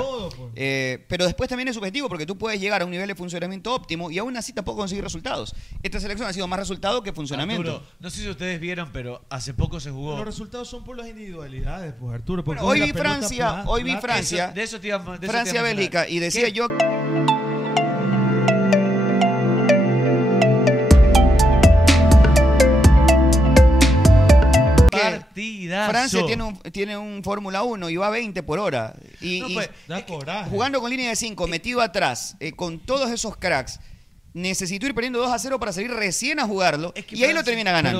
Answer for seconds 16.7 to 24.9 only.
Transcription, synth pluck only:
16.80 E5
17.28 A5
17.77 F5
18.48 E5
18.73 D5
19.21 F5
19.69 D5
20.42 E5
20.67 D5
21.15 G5
21.63 E5
22.37 D5
22.60 C5
23.09 E5
23.56 C5
24.29 D5
24.54 E5

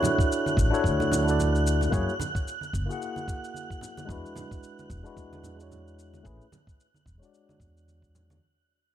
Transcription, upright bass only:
0.57 A1
0.84 D2
1.92 F#2
2.73 F#1
4.09 E2
4.90 E1
5.17 E2
6.25 A1
7.06 E1
7.60 E2

